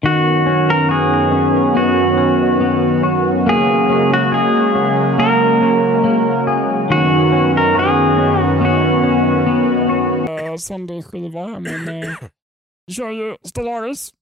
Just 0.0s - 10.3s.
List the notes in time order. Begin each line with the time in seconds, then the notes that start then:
0.03 F#2 D#3 F#3 B3 C#4 F#4
0.46 C#4
0.70 A#4
0.89 F#4 G#4
1.32 C#4
1.75 B3 F#4
2.18 C#4
2.60 B3
3.03 F#4
3.46 C#3 G#3 A#3 G#4
3.89 C#4
4.13 F#4
4.32 G#4
4.75 C#4
5.18 A#3 A#4
5.61 C#4
6.04 A#3
6.47 G#4
6.90 F#2 D#3 B3 C#4 F#4
7.32 C#4
7.57 A#4
7.75 F#4
7.79 G#4
8.18 C#4
8.41 F#4
8.61 B3
8.65 F#4
9.03 C#4
9.46 B3
9.89 F#4